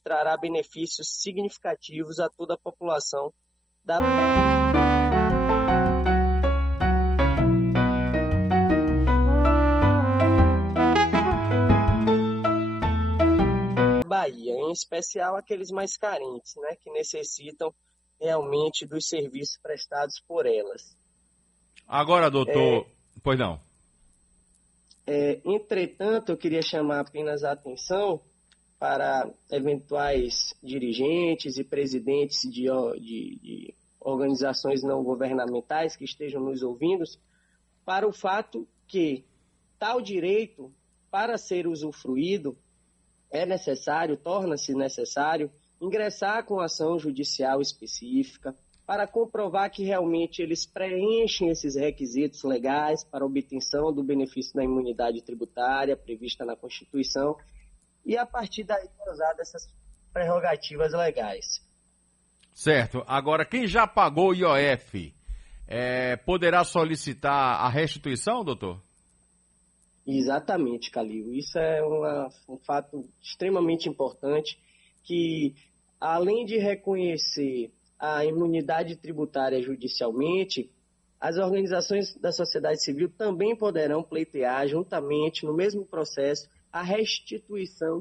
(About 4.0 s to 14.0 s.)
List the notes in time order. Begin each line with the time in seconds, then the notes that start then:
Already playing: E2 B3 B4 B5
4.00 C4
4.18 E3 E4 E5
4.35 D2 G3 G4 G5
4.74 D3 B3 D4 D5
5.11 F#3 A3 F#4 F#5
5.30 A1 C4
5.49 A3 A4 A5
5.67 B1 F#3 F#4 F#5
5.86 C#2
6.06 F#3 F#4 F#5
6.43 C#4 C#5 C#6
6.80 C#2 F#3 F#4 F#5
7.19 C#3 C#4 C#5
7.37 B1 E3 E4 E5
7.75 B2 B3 B4
8.13 D#3 D#4 D#5
8.31 F#2
8.50 F#3 F#4 F#5
8.69 D#2 D#3 D#4 D#5
8.87 C2
9.07 B3 B4 B5
9.26 D4
9.45 E4 E5 E6
9.81 G2 B3 B4 B5
10.02 C4
10.19 E3 E4 E5
10.38 E2 G3 G4 G5
10.76 E3 B3 E4 E5
10.95 G#4
11.13 G#3 E4 G#4 G#5
11.25 F#4
11.31 G#2 E4
11.51 B3 B4 B5
11.69 G#2 G#3 G#4 G#5
11.88 A2
12.07 A3 A4 A5
12.44 E4 E5 E6
12.82 E2 A3 A4 A5
13.19 E3 E4 E5
13.38 B1 G3 G4 G5
13.77 B2 B3 B4